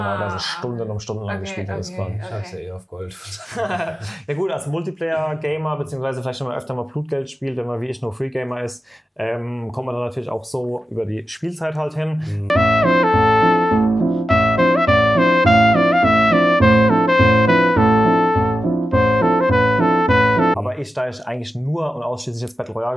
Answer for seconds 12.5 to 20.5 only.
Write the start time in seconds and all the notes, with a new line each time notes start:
12.55 A1 E5
12.83 F3 C4 D4 E4 C5
13.03 A4
13.13 A1
13.42 F3 C4 D4 E4
13.71 A1 A2
14.00 F3 C4 D4 E4
14.29 A1 E5
14.58 F3 C4 D4 E4 C5
14.76 E5
14.87 A1 D5
15.15 F3 C4 D4 E4 C5
15.44 A1 A2 F5
15.74 F3 C4 D4 E4 D5
15.92 F5
16.02 A1 A2 E5
16.30 F3 C4 D4 E4 D5
16.60 A1 A2 C5
16.89 F3 C4 D4 E4 A4
17.08 C5
17.19 A1 A2
17.47 F3 C4 D4 E4 B4
17.76 A1 A2 A4
18.04 F3 C4 D4 E4
18.35 A1
18.64 F3 C4 D4 E4
18.92 A1 C5
19.21 F3 C4 D4 E4 A4
19.41 C5
19.49 A1 B4
19.78 F3 C4 D4 E4 A4
20.08 A1 B4
20.36 F3 C4 D4 E4 A4